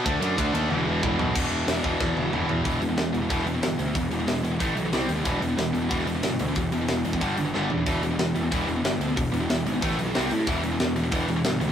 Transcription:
<<
  \new Staff \with { instrumentName = "Distorted electric guitar" } { \clef bass \time 4/4 \key d \major \tempo 4 = 184 <d a d'>8 <d a d'>8 <d a d'>8 <d a d'>8 <e, b, e>8 <e, b, e>8 <e, b, e>8 <e, b, e>8 | <e, b, e>4. <e, b, e>4. <e, b, e>4 | \key e \minor <e, b, e>8 <e, b,>16 <e, b,>16 <e, b,>8 <e, b,>16 <e, b,>16 <e, b, e>8 <e, b,>16 <e, b,>16 <e, b,>8 <e, b,>16 <e, b,>16 | <e, b,>8 <e, b,>16 <e, b,>16 <e, b,>8 <e, b,>16 <e, b,>16 <a, e a>8 <a, e>16 <a, e>16 <c g c'>8 <c g>16 <c g>16 |
<e, b, e>8 <e, b,>16 <e, b,>16 <e, b,>8 <e, b,>16 <e, b,>16 <e, b, e>8 <e, b,>16 <e, b,>16 <e, b,>8 <e, b,>16 <e, b,>16 | <e, b,>8 <e, b,>16 <e, b,>16 <e, b,>8 <e, b,>16 <e, b,>16 <g, d g>8 <g, d>16 <g, d>16 <g, d g>8 <g, d>16 <g, d>16 | <e, b, e>8 <e, b,>16 <e, b,>16 <e, b,>8 <e, b,>16 <e, b,>16 <e, b, e>8 <e, b,>16 <e, b,>16 <e, b,>8 <e, b,>16 <e, b,>16 | <e, b,>8 <e, b,>16 <e, b,>16 <e, b,>8 <e, b,>16 <e, b,>16 <a, e a>8 <a, e>16 <a, e>16 <c g c'>8 <c g>16 <c g>16 |
<e, b, e>8 <e, b,>16 <e, b,>16 <e, b,>8 <e, b,>16 <e, b,>16 <e, b, e>8 <e, b,>16 <e, b,>16 <e, b,>8 <e, b,>16 b,16 | }
  \new Staff \with { instrumentName = "Picked electric bass" } { \clef bass \time 4/4 \key d \major d,8 fis,8 d,8 dis,8 e,,8 e,,8 e,,8 b,,8 | e,,8 e,,8 e,,8 e,,8 e,8 e,,8 e,,8 e,8 | \key e \minor e,,8 e,,8 e,,8 e,,8 e,,8 e,,8 g,,8 d,8 | e,,8 e,,8 e,,8 e,,8 a,,8 b,,8 c,8 dis,8 |
e,,8 e,,8 e,,8 e,,8 e,,8 e,,8 g,,8 d,8 | e,,8 e,,8 e,,8 e,,8 g,,8 g,,8 g,,8 e,8 | e,,8 e,,8 e,,8 e,,8 e,,8 e,,8 g,,8 d,8 | e,,8 e,,8 e,,8 gis,,8 a,,8 b,,8 c,8 a,8 |
e,,8 e,,8 e,,8 e,,8 e,,8 e,,8 g,,8 d,8 | }
  \new DrumStaff \with { instrumentName = "Drums" } \drummode { \time 4/4 <bd cymr>8 cymr8 <bd cymr>8 cymr8 tommh4 <bd toml>8 tomfh8 | <cymc bd>4 <hho sn>8 bd8 <bd sn>8 tommh8 toml8 tomfh8 | <hho bd>8 hho8 <hho sn>8 hho8 <hho bd>16 sn16 hho8 <hho sn>8 hho8 | <hho bd>8 hho8 <hho sn>8 hho8 <hho bd>8 hho8 <hho sn>8 hho8 |
<hho bd>8 hho8 <hho sn>8 hho8 <hho bd>16 sn16 hho8 <hho sn>8 hho8 | <hho bd>8 hho8 <hho sn>8 hho16 bd16 <hho bd>8 hho8 sn8 tomfh8 | <hho bd>8 hho8 <hho sn>8 hho8 <hho bd>8 hho8 <hho sn>8 hho8 | <hho bd>8 hho8 <hho sn>8 hho8 <hho bd>16 sn16 hho8 <hho sn>8 hho8 |
<hho bd>8 hho8 <hho sn>8 hho8 <hho bd>8 hho8 <hho sn>8 hho8 | }
>>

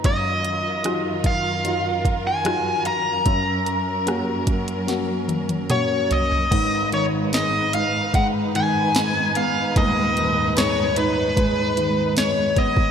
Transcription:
<<
  \new Staff \with { instrumentName = "Lead electric guitar" } { \time 4/4 \key aes \dorian \tempo 4 = 74 ees''4. f''4~ f''16 aes''8. bes''8~ | bes''2. des''8 ees''8~ | ees''8 des''8 ees''8 f''8 ges''8 aes''4 f''8 | ees''4 des''8 ces''4. des''8 ees''8 | }
  \new Staff \with { instrumentName = "String section" } { \time 4/4 \key aes \dorian << { <ges, bes'>1~ | <ges, bes'>1 | <aes, ces''>1~ | <aes, ces''>1 | } \\ { <ees f'>1 | <ges des'>1 | <aes ees'>1~ | <aes ees'>1 | } >> }
  \new Staff \with { instrumentName = "Grand piano" } { \time 4/4 \key aes \dorian ges,4 <ges ees' f'>4 <ges ees' f'>4 <ges ees' f'>4 | ges,4 <bes des' ges'>4 <bes des' ges'>4 <bes des' ges'>4 | <aes,, aes,>8 ees8 aes8 ees'8 aes8 ees8 aes8 ces'8 | <ees,, ees,>8 ees8 aes8 ees'8 aes8 ees8 aes8 ces'8 | }
  \new DrumStaff \with { instrumentName = "Drums" } \drummode { \time 4/4 <hh bd>8 hh8 <hh ss>8 <hh bd>8 hh8 <hh bd>8 <hh ss>8 hh8 | <hh bd>8 hh8 <hh ss>8 <hh bd>16 hh16 <hh sn>8 <hh tommh>16 <hh tommh>16 <hh toml>8 <hh tomfh>16 tomfh16 | <cymc hh bd>8 hh8 <hh sn>8 hh8 <hh bd>8 hh8 <hh sn>8 hh8 | <hh bd>8 hh8 <hh sn>8 hh8 <hh bd>8 hh8 <hh sn>8 <hh bd>16 bd16 | }
>>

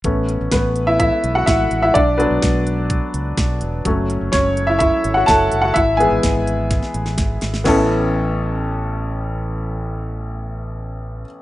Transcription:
<<
  \new Staff \with { instrumentName = "Upright piano" } { \time 4/4 \key a \major \tempo 4 = 126 r4 <b b'>8. <e' e''>16 <e' e''>8. <fis' fis''>16 <e' e''>8. <e' e''>16 | <d' d''>8 b'4. r2 | r4 <cis' cis''>8. <e' e''>16 <e' e''>8. <fis' fis''>16 <a' a''>8. <fis' fis''>16 | <e' e''>8 <gis' gis''>4. r2 |
<b cis' e' a'>1~ | <b cis' e' a'>1 | }
  \new Staff \with { instrumentName = "Upright piano" } { \time 4/4 \key a \major <a b cis'>8 r2. r8 | r8 <fis b d'>8 r2. | <fis a cis'>4. r2 r8 | r8 <e gis b>4. r2 |
a,,1~ | a,,1 | }
  \new Staff \with { instrumentName = "Fingered electric bass" } { \clef bass \time 4/4 \key a \major a,,8. a,,16 a,,4~ a,,16 r16 b,,8 a,,8 a,,8 | b,,8. b,,16 b,,4~ b,,16 r16 cis,8 b,,8 e,,8 | fis,,8. fis,,16 fis,,4~ fis,,16 r16 gis,,8 fis,,8 fis,,8 | gis,,8. gis,,16 gis,,4~ gis,,16 r16 a,,8 gis,,8 gis,,8 |
a,,1~ | a,,1 | }
  \new DrumStaff \with { instrumentName = "Drums" } \drummode { \time 4/4 <hh bd>8 hh8 <hh bd sn>8 hh8 <hh bd>8 hh8 <hh bd sn>8 hh8 | <hh bd>8 hh8 <hh bd sn>8 hh8 <hh bd>8 hh8 <hh bd sn>8 hh8 | <hh bd>8 hh8 <hh bd sn>8 hh8 <hh bd>8 hh8 <hh bd sn>8 hh8 | <hh bd>8 hh8 <hh bd sn>8 hh8 <hh bd sn>16 sn16 hh16 sn16 <hh bd sn>8 <hh sn>16 sn16 |
<cymc bd sn>4 r4 r4 r4 | r4 r4 r4 r4 | }
>>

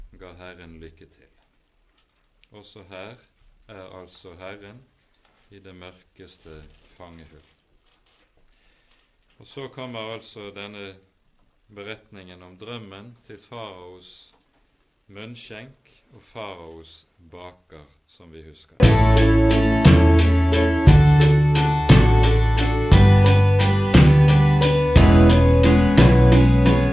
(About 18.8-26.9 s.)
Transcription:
<<
  \new Staff \with { instrumentName = "Twelve-string acoustic guitar" } { \time 6/8 \key d \lydian \tempo 4. = 59 <a, a cis' e' a'>8 <cis' e' a'>8 <a cis' e' a'>8 <a, a cis' e' a'>8 <a cis' e' a'>8 <cis' e' a'>8 | <d d' fis' a'>8 <d' fis' a'>8 <d d' fis' a'>8 <d d' fis' a'>8 <d d' fis' a'>8 <d' fis' a'>8 | <g b d' b'>8 <b d' b'>8 <g b d' b'>8 <g b d' b'>8 <g b d' b'>8 <b d' b'>8 | <e, e gis b cis' b'>8 <gis b cis' b'>8 <gis b cis' b'>8 <e, e gis b cis' b'>8 <gis b cis' b'>8 <gis b cis' b'>8 | }
  \new Staff \with { instrumentName = "Clean electric guitar" } { \clef bass \time 6/8 \key d \lydian r2. | r2. | r2. | <e, e gis>8 <e, e>8 <e, e>8 <e, e>8 <e, e>8 <e, e>8 | }
  \new Staff \with { instrumentName = "Fingered electric bass" } { \clef bass \time 6/8 \key d \lydian a,,4. e,4. | d,4. a,,4. | g,,4. d,4. | e,,4. b,,4. | }
  \new DrumStaff \with { instrumentName = "Drums" } \drummode { \time 6/8 <hh bd>8 hh8 hh8 <hh sn>8 hh8 hh8 | <hh bd>8 hh8 hh8 <hh sn>8 hh8 hh8 | <hh bd>8 hh8 hh8 <hh sn>8 hh8 hh8 | <hh bd>8 hh8 hh8 <hh sn>8 hh8 hh8 | }
>>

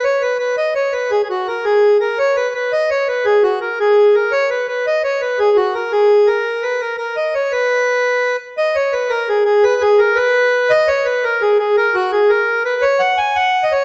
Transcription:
\new Staff \with { instrumentName = "Accordion" } { \time 6/8 \key b \major \tempo 4. = 112 cis''8 b'8 b'8 dis''8 cis''8 b'8 | gis'16. gis'32 fis'8 ais'8 gis'4 ais'8 | cis''8 b'8 b'8 dis''8 cis''8 b'8 | gis'8 fis'8 ais'8 gis'4 ais'8 |
cis''8 b'8 b'8 dis''8 cis''8 b'8 | gis'8 fis'8 ais'8 gis'4 ais'8~ | ais'8 b'8 ais'8 ais'8 dis''8 cis''8 | b'2~ b'8 r8 |
dis''8 cis''8 b'8 ais'8 gis'8 gis'8 | b'8 gis'8 ais'8 b'4. | dis''8 cis''8 b'8 ais'8 gis'8 gis'8 | ais'8 fis'8 gis'8 ais'4 b'8 |
cis''8 fis''8 gis''8 fis''8. dis''16 cis''8 | }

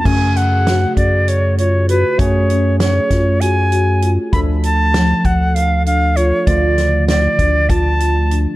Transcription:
<<
  \new Staff \with { instrumentName = "Flute" } { \time 7/8 \key fis \minor \tempo 4 = 98 gis''8 fis''4 d''8 cis''8 cis''8 b'8 | cis''4 cis''4 gis''4 r8 | b''8 a''4 fis''8 f''8 f''8 cis''8 | d''4 d''4 a''4 r8 | }
  \new Staff \with { instrumentName = "Marimba" } { \time 7/8 \key fis \minor cis'4 fis'4 r8 eis'8 fis'8~ | fis'8 cis'4 eis'8 fis'8 fis'8 eis'8 | d'4 f4 r8 d'8 f'8~ | f'8 cis4 d'8 f'8 f'8 d'8 | }
  \new Staff \with { instrumentName = "Tine electric piano" } { \time 7/8 \key fis \minor <cis a fis' gis'>2.~ <cis a fis' gis'>8 | <a cis' fis' gis'>2.~ <a cis' fis' gis'>8 | <f a d' a'>2.~ <f a d' a'>8 | <d f a f'>2.~ <d f a f'>8 | }
  \new Staff \with { instrumentName = "Analog synth bass" } { \clef bass \time 7/8 \key fis \minor fis,4. fis,2 | fis,4. fis,2 | d,4. d,2 | d,4. d,2 | }
  \new DrumStaff \with { instrumentName = "Drums" } \drummode { \time 7/8 <cymc bd>8 hh8 <hh sn>8 <hh bd>8 hh8 hh8 hh8 | <hh bd>8 hh8 <hh sn>8 <hh bd sn>8 hh8 hh8 hh8 | <hh bd>8 hh8 <hh sn>8 <hh bd>8 hh8 hh8 hh8 | <hh bd>8 <hh sn>8 <hh sn>8 <hh bd>8 <hh bd>8 hh8 hh8 | }
>>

